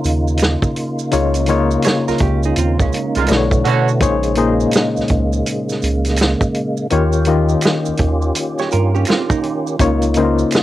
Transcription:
Already playing: reed electric piano C#3 A#3 D#4 F4 C5 C#5 F5, tonewheel organ C#3 A#3 D#4 F4
0.04 analog synth bass D#2, closed hi-hat, maracas
0.28 maracas
0.37 finger snap, closed hi-hat, maracas
0.42 snare
0.62 kick, maracas
0.76 closed hi-hat
0.99 maracas
1.11 analog synth bass C#2, reed electric piano C#3 A#3 D#4 F4 C#5, closed hi-hat, maracas
1.34 closed hi-hat, maracas
1.46 reed electric piano C#3 A#3 D#4 F4, closed hi-hat, maracas
1.50 reed electric piano C#5
1.71 maracas
1.82 hollow-body jazz guitar G#4 C#5, finger snap, closed hi-hat, maracas
1.87 snare
2.08 analog synth bass C#2, hollow-body jazz guitar F4 A#4, snare, maracas
2.18 analog synth bass C#2, kick, closed hi-hat
2.23 hollow-body jazz guitar C#4 G4
2.43 hollow-body jazz guitar D#4 G#4, maracas
2.56 analog synth bass D#2, hollow-body jazz guitar C4 F4, closed hi-hat, maracas
2.79 analog synth bass C#2, hollow-body jazz guitar G#3 C#4, kick, maracas
2.93 closed hi-hat, maracas
3.15 analog synth bass C2, horn section A#2 G#3 F4, closed hi-hat, maracas
3.26 analog synth bass B1, reed electric piano B2 A3 D4 C5, tonewheel organ D3 A3 B3, finger snap, closed hi-hat, maracas
3.30 reed electric piano E4, snare
3.37 reed electric piano C#5
3.51 analog synth bass B1, kick, maracas
3.65 analog synth bass B2, horn section D3 C#4 F#4, closed hi-hat
3.88 maracas
4.00 analog synth bass A#1, reed electric piano A#2 A#3 D#4 G#4 C5 C#5, tonewheel organ C#3 G#3 A#3, kick, closed hi-hat, maracas
4.23 closed hi-hat, maracas
4.35 reed electric piano A#2 A#3 D#4 G#4 C5 D#5, closed hi-hat, maracas
4.60 maracas
4.71 finger snap, closed hi-hat, maracas
4.76 snare
4.97 analog synth bass C#2, snare, maracas
5.08 analog synth bass C#2, kick, closed hi-hat
5.33 maracas
5.46 closed hi-hat, maracas
5.69 snare, maracas
5.82 analog synth bass C#2, closed hi-hat, maracas
6.04 snare, closed hi-hat, maracas
6.16 finger snap, closed hi-hat, maracas
6.21 snare
6.41 kick, maracas
6.54 closed hi-hat
6.77 maracas
6.90 analog synth bass D#2, tonewheel organ D#3 C#4 F4 G4, reed electric piano D#3 A#3 F4 G4 C#5, closed hi-hat, maracas
7.12 maracas
7.25 reed electric piano D#3 A#3 F4 G4 D#5, closed hi-hat, maracas
7.49 maracas
7.61 finger snap, closed hi-hat, maracas
7.66 snare
7.85 analog synth bass D#2, maracas
7.97 analog synth bass D#2, kick, closed hi-hat
8.22 maracas
8.35 closed hi-hat, maracas
8.58 hollow-body jazz guitar G4 C#5, snare, maracas
8.71 analog synth bass G2, hollow-body jazz guitar F4 A#4, closed hi-hat, maracas
8.95 hollow-body jazz guitar C#4 G4, maracas
9.05 hollow-body jazz guitar C4 F4, finger snap, closed hi-hat, maracas
9.10 snare
9.29 hollow-body jazz guitar A#3 D#4, kick, maracas
9.43 closed hi-hat
9.67 maracas
9.79 analog synth bass C#2, tonewheel organ C#3 A#3 D#4, reed electric piano C#3 A#3 D#4 F4 C#5, kick, closed hi-hat, maracas
10.02 closed hi-hat, maracas
10.14 reed electric piano C#3 A#3 D#4 E4, closed hi-hat, maracas
10.18 reed electric piano C5
10.25 reed electric piano F4
10.39 maracas
10.51 finger snap, closed hi-hat, maracas
10.55 snare

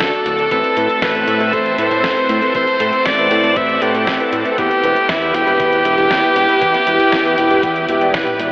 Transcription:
Already playing: string machine F#4 A4 D5, tenor saxophone A4
0.00 analog synth bass D2, kick, snare, closed hi-hat
0.13 closed hi-hat
0.26 analog synth bass D1, closed hi-hat
0.39 closed hi-hat
0.51 analog synth bass A1, string machine A3 C4 E5, electric grand piano C4 E4 A4 B4, tenor saxophone A4, kick, closed hi-hat
0.64 closed hi-hat
0.77 analog synth bass A2, electric grand piano C4 E4 A4 B4, closed hi-hat
0.90 closed hi-hat
1.02 analog synth bass A1, tenor saxophone B4, kick, snare, closed hi-hat
1.15 electric grand piano C4 E4 A4 B4, closed hi-hat
1.28 analog synth bass A2, closed hi-hat
1.40 analog synth bass A2, electric grand piano C4 E4 A4 B4, closed hi-hat
1.53 analog synth bass A1, electric grand piano C4 E4 A4 B4, tenor saxophone C5, kick, closed hi-hat
1.66 closed hi-hat
1.78 analog synth bass A2, electric grand piano C4 E4 A4 B4, tenor saxophone C5, closed hi-hat
1.91 analog synth bass A2, closed hi-hat
2.04 analog synth bass A1, kick, snare, closed hi-hat
2.17 electric grand piano C4 E4 A4 B4, closed hi-hat
2.29 analog synth bass A2, closed hi-hat
2.42 electric grand piano C4 E4 A4 B4, closed hi-hat
2.55 analog synth bass A1, electric grand piano C4 E4 A4 B4, tenor saxophone C5, string machine F#5, kick, closed hi-hat
2.67 closed hi-hat
2.80 analog synth bass A2, electric grand piano C4 E4 A4 B4, closed hi-hat
2.93 closed hi-hat
3.06 analog synth bass A1, tenor saxophone D5, kick, snare, closed hi-hat
3.18 electric grand piano C4 E4 A4 B4, closed hi-hat
3.31 analog synth bass A2, closed hi-hat
3.44 analog synth bass A2, electric grand piano C4 E4 A4 B4, closed hi-hat
3.56 analog synth bass A1, electric grand piano C4 E4 A4 B4, tenor saxophone E5, kick, closed hi-hat
3.69 closed hi-hat
3.82 analog synth bass A2, electric grand piano C4 E4 A4 B4, tenor saxophone G4, closed hi-hat
3.95 analog synth bass A2, closed hi-hat
4.07 analog synth bass A1, kick, snare, closed hi-hat
4.20 electric grand piano C4 E4 A4 B4, closed hi-hat
4.33 analog synth bass A2, closed hi-hat
4.45 electric grand piano C4 E4 A4 B4, closed hi-hat
4.51 tenor saxophone A4
4.58 analog synth bass E2, electric grand piano B3 E4 G4 B4, string machine E4 G4 B4, tenor saxophone G4, kick, closed hi-hat
4.71 closed hi-hat
4.84 analog synth bass E1, electric grand piano B3 E4 G4 B4, closed hi-hat
4.96 closed hi-hat
5.09 analog synth bass E2, tenor saxophone E4, kick, snare, closed hi-hat
5.22 electric grand piano B3 E4 G4 B4, closed hi-hat
5.34 analog synth bass E1, tenor saxophone G4, closed hi-hat
5.47 analog synth bass E1, electric grand piano B3 E4 G4 B4, closed hi-hat
5.60 analog synth bass E2, electric grand piano B3 E4 G4 B4, kick, closed hi-hat
5.73 closed hi-hat
5.85 analog synth bass E1, electric grand piano B3 E4 G4 B4, closed hi-hat
5.98 analog synth bass E1, closed hi-hat
6.11 analog synth bass E2, kick, snare, closed hi-hat
6.23 electric grand piano B3 E4 G4 B4, closed hi-hat
6.36 analog synth bass E1, closed hi-hat
6.49 electric grand piano B3 E4 G4 B4, closed hi-hat
6.62 analog synth bass E2, electric grand piano B3 E4 G4 B4, kick, closed hi-hat
6.74 snare, closed hi-hat
6.87 analog synth bass E1, electric grand piano B3 E4 G4 B4, closed hi-hat
7.00 closed hi-hat
7.12 analog synth bass E2, kick, snare, closed hi-hat
7.25 electric grand piano B3 E4 G4 B4, closed hi-hat
7.38 analog synth bass E1, closed hi-hat
7.51 analog synth bass E1, electric grand piano B3 E4 G4 B4, closed hi-hat
7.63 analog synth bass E2, electric grand piano B3 E4 G4 B4, kick, closed hi-hat
7.76 closed hi-hat
7.89 analog synth bass E1, electric grand piano B3 E4 G4 E5, closed hi-hat
8.01 analog synth bass E1, electric grand piano B3 E4 G4 D5, closed hi-hat
8.14 analog synth bass E2, electric grand piano B3 E4 G4 D5, tenor saxophone B4, kick, snare, closed hi-hat, high tom
8.27 closed hi-hat, high tom
8.39 analog synth bass E1, electric grand piano B3 E4 G4 D5, closed hi-hat

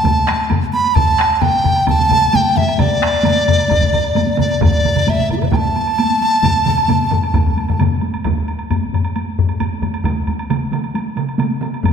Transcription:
Already playing: dizi A5
0.03 taiko, taiko low-mid, taiko mid, taiko high, high woodblock
0.16 taiko high
0.27 taiko rim, taiko high, high woodblock
0.38 taiko high, high woodblock
0.50 taiko low-mid, taiko mid, taiko high, high woodblock
0.61 taiko high
0.72 dizi B5, taiko high, high woodblock
0.84 taiko high, high woodblock
0.94 dizi A5, taiko, taiko low-mid, taiko mid, taiko high, high woodblock
1.07 taiko high
1.18 taiko rim, taiko high, high woodblock
1.20 taiko rim
1.29 taiko high, high woodblock
1.35 dizi A5
1.41 dizi G5, taiko low-mid, taiko mid, taiko high, high woodblock
1.53 taiko high
1.64 taiko low-mid, taiko mid, taiko high, high woodblock
1.75 taiko high, high woodblock
1.87 dizi A5, taiko, taiko low-mid, taiko mid, taiko high, high woodblock
1.98 taiko low-mid, taiko mid, taiko high
2.09 taiko low-mid, taiko mid, taiko high, high woodblock
2.21 taiko high, high woodblock
2.33 dizi G5, taiko low-mid, taiko mid, taiko high, high woodblock
2.44 taiko high
2.56 dizi E5, taiko low-mid, taiko mid, taiko high, high woodblock
2.67 taiko high, high woodblock
2.78 dizi D5, taiko, taiko low-mid, taiko mid, taiko high, high woodblock
2.90 taiko high
3.00 taiko rim, taiko high, high woodblock
3.12 taiko high, high woodblock
3.23 taiko low-mid, taiko mid, taiko high, high woodblock
3.34 taiko high
3.46 taiko low-mid, taiko mid, taiko high, high woodblock
3.58 taiko high, high woodblock
3.68 taiko, taiko low-mid, taiko mid, taiko high, high woodblock
3.80 taiko low-mid, taiko mid, taiko high
3.92 taiko low-mid, taiko mid, high woodblock
4.04 taiko high, high woodblock
4.15 taiko low-mid, taiko mid, taiko high, high woodblock
4.26 taiko high
4.38 dizi D5, taiko low-mid, taiko mid, taiko high, high woodblock
4.51 taiko high, high woodblock
4.61 dizi D5, taiko, taiko low-mid, taiko mid, taiko high, high woodblock
4.74 taiko high
4.84 taiko low-mid, taiko mid, taiko high, high woodblock
4.96 taiko low-mid, taiko mid, high woodblock
5.07 dizi E5, taiko low-mid, taiko mid, taiko high, high woodblock
5.18 taiko low-mid, taiko mid, taiko high
5.29 dizi E4, taiko low-mid, taiko mid, taiko high, high woodblock
5.37 dizi G4 A4
5.42 dizi B4 D5, taiko low-mid, taiko mid, taiko high, high woodblock
5.49 dizi E5 G5, taiko, taiko mid
5.53 dizi A5, taiko low-mid, taiko high, high woodblock
5.65 taiko high
5.76 taiko high, high woodblock
5.87 taiko high, high woodblock
5.99 taiko high, high woodblock
6.10 taiko high
6.21 taiko high, high woodblock
6.32 taiko high, high woodblock
6.43 taiko, taiko low-mid, taiko mid, taiko high, high woodblock
6.55 taiko high
6.66 taiko low-mid, taiko mid, taiko high, high woodblock
6.77 taiko high, high woodblock
6.88 taiko low-mid, taiko mid, taiko high, high woodblock
7.00 taiko high
7.11 taiko low-mid, taiko mid, taiko high, high woodblock
7.23 taiko high, high woodblock
7.34 taiko, taiko low-mid, taiko mid, taiko high, high woodblock
7.45 taiko low-mid, taiko mid, taiko high
7.57 taiko high, high woodblock
7.68 taiko low-mid, taiko mid, taiko high, high woodblock
7.79 taiko low-mid, taiko mid, taiko high, high woodblock
7.90 taiko high
8.01 taiko high, high woodblock
8.13 taiko high, high woodblock
8.24 taiko, taiko low-mid, taiko high, high woodblock
8.36 taiko high
8.47 taiko high, high woodblock
8.58 taiko high, high woodblock
8.70 taiko low-mid, taiko high, high woodblock
8.82 taiko high
8.93 taiko low-mid, taiko high, high woodblock
9.05 taiko high, high woodblock
9.16 taiko high, high woodblock
9.39 taiko low-mid
9.49 taiko high, high woodblock
9.60 taiko low-mid, taiko high, high woodblock
9.72 taiko high
9.82 taiko low-mid, taiko high, high woodblock
9.94 taiko high, high woodblock
10.04 taiko, taiko mid, taiko high, high woodblock
10.16 taiko high
10.27 taiko, taiko high, high woodblock
10.39 taiko high, high woodblock
10.50 taiko mid, taiko high, high woodblock
10.61 taiko high
10.72 taiko mid, taiko high, high woodblock
10.84 high woodblock
10.94 taiko high, high woodblock
11.16 taiko mid, taiko high, high woodblock
11.28 taiko high, high woodblock
11.38 taiko mid, taiko high, high woodblock
11.51 taiko high
11.61 taiko mid, high woodblock
11.72 taiko high, high woodblock
11.83 taiko, taiko low-mid, taiko high, high woodblock

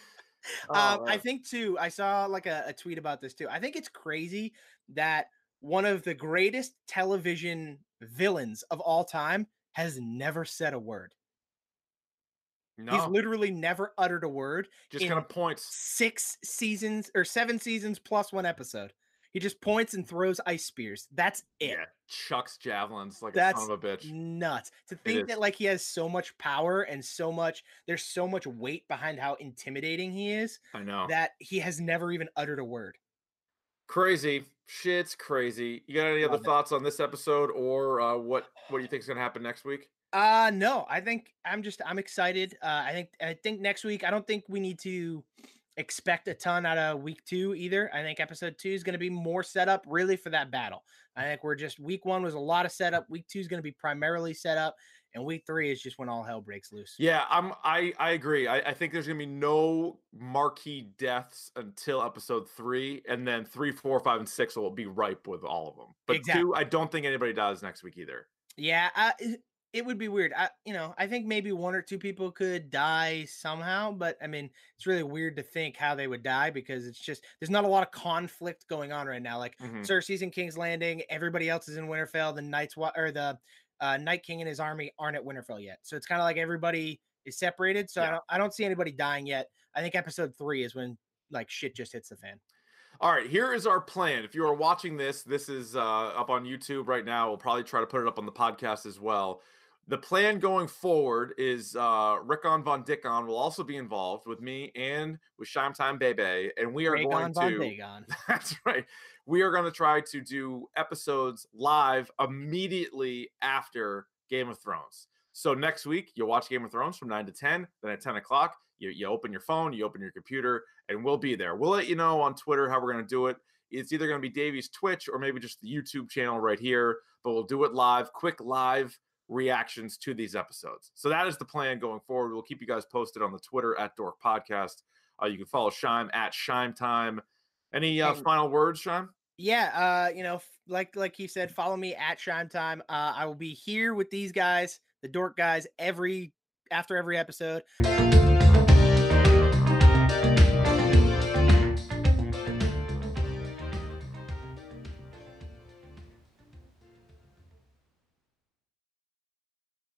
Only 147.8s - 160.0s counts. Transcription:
147.84 analog polysynth F4 A4 C5 E5, muted clean electric guitar stroke, closed hi-hat, tambourine
147.91 analog polysynth F5
147.98 fretless electric bass A#1, clean electric guitar A#3, closed hi-hat
148.12 fretless electric bass D2, clean electric guitar A3, kick, closed hi-hat, high tom, tambourine
148.27 closed hi-hat
148.40 fretless electric bass C#2, muted clean electric guitar stroke, mid tom, open hi-hat, tambourine
148.54 clean electric guitar A3, closed hi-hat, floor tom, tambourine
148.68 fretless electric bass C2, clean electric guitar C4, analog polysynth D#4 G4 A#4 D5, kick, crash, tambourine
148.96 muted clean electric guitar stroke, closed hi-hat, tambourine
149.10 fretless electric bass D#2, clean electric guitar D#4, horn section D#4 G4 C5, closed hi-hat, tambourine
149.24 fretless electric bass D#2, clean electric guitar G4, horn section A#4 C5 D#5, kick, snare, closed hi-hat, tambourine
149.39 horn section D#4 G4 C5
149.52 fretless electric bass C2, muted clean electric guitar stroke, closed hi-hat, tambourine
149.67 clean electric guitar D#4, horn section D#4 G4 C5, closed hi-hat, tambourine
149.80 clean electric guitar C4, horn section D#4 G4 A#4, kick, closed hi-hat, tambourine
149.94 fretless electric bass C3, muted clean electric guitar stroke, closed hi-hat
150.09 analog polysynth D#4 G4 A#4 D5, closed hi-hat, tambourine
150.23 fretless electric bass C2, clean electric guitar A#3, closed hi-hat
150.36 muted clean electric guitar stroke, kick, snare, closed hi-hat, tambourine
150.51 fretless electric bass C2
150.65 fretless electric bass A#1, clean electric guitar D4, analog polysynth F4 A4 C5 D5, closed hi-hat, tambourine
150.78 fretless electric bass B1, clean electric guitar C4, closed hi-hat
150.92 fretless electric bass A#1, clean electric guitar A#3, kick, closed hi-hat, tambourine
151.07 tambourine
151.20 muted clean electric guitar stroke, closed hi-hat, tambourine
151.34 fretless electric bass D2, clean electric guitar C4, closed hi-hat
151.48 fretless electric bass A#2, clean electric guitar F4, kick, snare, closed hi-hat, tambourine
151.63 muted clean electric guitar stroke
151.77 closed hi-hat, tambourine
151.90 fretless electric bass A#1, clean electric guitar D4, closed hi-hat, tambourine
152.04 clean electric guitar C4, kick, closed hi-hat, tambourine
152.19 fretless electric bass A#2, closed hi-hat
152.32 analog polysynth F4 A4 C5 D5, muted clean electric guitar stroke, closed hi-hat, tambourine
152.46 fretless electric bass A#1, clean electric guitar A#3, closed hi-hat
152.60 fretless electric bass D2, clean electric guitar A3, kick, snare, closed hi-hat, tambourine
152.88 fretless electric bass C#2, muted clean electric guitar stroke, closed hi-hat, tambourine
153.02 clean electric guitar A3, closed hi-hat, tambourine
153.16 fretless electric bass C2, clean electric guitar C4, analog polysynth D#4 G4 A#4 C5, kick, closed hi-hat, tambourine
153.24 analog polysynth D5
153.31 tambourine
153.44 muted clean electric guitar stroke, closed hi-hat, tambourine
153.58 fretless electric bass D#2, clean electric guitar D#4, horn section D#4 G4 C5, closed hi-hat
153.72 fretless electric bass D#2, clean electric guitar G4, horn section A#4 C5 D#5, kick, snare, closed hi-hat, tambourine
153.87 horn section D#4 G4 C5
154.00 fretless electric bass C2, muted clean electric guitar stroke, closed hi-hat, tambourine
154.14 clean electric guitar D#4, horn section D#4 G4 C5, closed hi-hat
154.29 clean electric guitar C4, horn section D#4 G4 A#4, muted fretless electric bass stroke, kick, closed hi-hat, tambourine
154.42 fretless electric bass C3, muted clean electric guitar stroke, closed hi-hat
154.56 analog polysynth D#4 G4 A#4 D5, closed hi-hat, tambourine
154.71 fretless electric bass C2, clean electric guitar A#3, closed hi-hat
154.85 muted clean electric guitar stroke, kick, snare, closed hi-hat, tambourine
154.99 fretless electric bass C2
155.13 fretless electric bass A#1, clean electric guitar D4, analog polysynth F4 A4 C5 C#5, closed hi-hat, tambourine
155.20 analog polysynth D5
155.27 fretless electric bass B1, clean electric guitar C4, closed hi-hat
155.40 fretless electric bass A#1, clean electric guitar A#3, kick, closed hi-hat, tambourine
155.55 closed hi-hat
155.69 muted clean electric guitar stroke, closed hi-hat, tambourine
155.83 fretless electric bass D2, clean electric guitar C4, closed hi-hat
155.97 fretless electric bass A#2, clean electric guitar F4, kick, snare, closed hi-hat, tambourine
156.11 muted clean electric guitar stroke, closed hi-hat
156.25 closed hi-hat, tambourine
156.39 fretless electric bass A#1, clean electric guitar D4, closed hi-hat, tambourine
156.53 fretless electric bass A#2, clean electric guitar C4, kick, closed hi-hat, tambourine
156.67 closed hi-hat
156.81 fretless electric bass A#2, analog polysynth F4 A4 C5 F5, muted clean electric guitar stroke, closed hi-hat, tambourine
156.95 fretless electric bass A#1, clean electric guitar A#3, closed hi-hat
157.09 clean electric guitar A3, kick, closed hi-hat, high tom, tambourine
157.23 fretless electric bass C#2, closed hi-hat, mid tom
157.37 fretless electric bass C2, muted clean electric guitar stroke, mid tom, open hi-hat, tambourine
157.51 fretless electric bass B1, clean electric guitar A3, closed hi-hat, floor tom

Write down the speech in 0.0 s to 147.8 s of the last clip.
Oh, um, I think too. I saw like a, a tweet about this too. I think it's crazy that one of the greatest television villains of all time has never said a word. No. He's literally never uttered a word. Just kind of points. Six seasons or seven seasons plus one episode. He just points and throws ice spears. That's it. Yeah, chucks javelins like That's a son of a bitch. Nuts. To think that like he has so much power and so much there's so much weight behind how intimidating he is. I know. That he has never even uttered a word. Crazy. Shit's crazy. You got any other thoughts on this episode or uh, what what do you think is going to happen next week? Uh no, I think I'm just I'm excited. Uh I think I think next week I don't think we need to expect a ton out of week 2 either. I think episode 2 is going to be more set up really for that battle. I think we're just week 1 was a lot of setup, week 2 is going to be primarily set up and week 3 is just when all hell breaks loose. Yeah, I'm I I agree. I, I think there's going to be no marquee deaths until episode 3 and then three, four, five, and 6 will be ripe with all of them. But exactly. 2 I don't think anybody does next week either. Yeah, uh, it would be weird. I, you know, I think maybe one or two people could die somehow, but I mean, it's really weird to think how they would die because it's just there's not a lot of conflict going on right now. Like mm-hmm. Cersei's in King's Landing, everybody else is in Winterfell. The Knights or the uh, Night King and his army aren't at Winterfell yet, so it's kind of like everybody is separated. So yeah. I, don't, I don't see anybody dying yet. I think episode three is when like shit just hits the fan. All right, here is our plan. If you are watching this, this is uh, up on YouTube right now. We'll probably try to put it up on the podcast as well. The plan going forward is uh, Rickon Von Dickon will also be involved with me and with Shime Time Bebe, and we are going to. That's right. We are going to try to do episodes live immediately after Game of Thrones. So next week you'll watch Game of Thrones from nine to ten. Then at ten o'clock you, you open your phone, you open your computer, and we'll be there. We'll let you know on Twitter how we're going to do it. It's either going to be Davey's Twitch or maybe just the YouTube channel right here, but we'll do it live, quick live reactions to these episodes. So that is the plan going forward. We'll keep you guys posted on the Twitter at Dork Podcast. Uh, you can follow Shime at Shime Time. Any uh, final words, Shime? Yeah, uh, you know, like like he said, follow me at Shime Time. Uh, I will be here with these guys, the Dork guys, every after every episode.